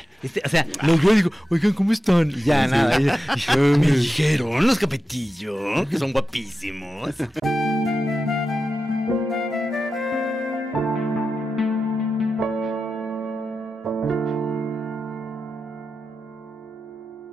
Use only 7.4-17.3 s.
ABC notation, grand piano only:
X:1
M:4/4
L:1/8
Q:1/4=145
K:Dm
V:1 name="Grand piano"
[D,A,F]8 | [B,Fc]8 | [D,A,F]8 | [A,E^c]6- [A,Ec] [A,Ec] |
[D,A,F]8- | [D,A,F]8 |]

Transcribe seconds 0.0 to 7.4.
Este, o sea, no, yo digo, oigan, ¿cómo están? Y Ya, nada. y- y- me dijeron los capetillos, que son guapísimos,